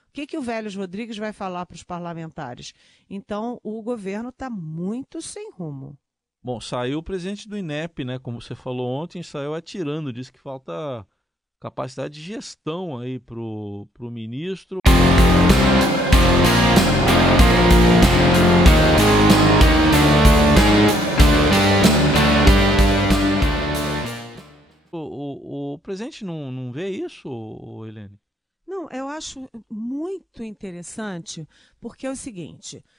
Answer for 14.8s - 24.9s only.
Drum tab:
HH |x-x-x-x-x-x-x-x-|x-x-x-x-x-x-x-x-|x-x-x-x-x-x-x-x-|x-x-x-x-x-x-x---|
SD |----o-------o---|----o-------o---|----o-------o---|----o-------o-oo|
BD |o-o-o---o-------|o-o-o---o-----o-|--o-o---o-------|o-o-o-o---------|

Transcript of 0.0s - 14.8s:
Que, que o Vélez Rodrigues vai falar para os parlamentares? Então, o governo está muito sem rumo. Bom, saiu o presidente do INEP, né? Como você falou ontem, saiu atirando, disse que falta capacidade de gestão aí para o ministro.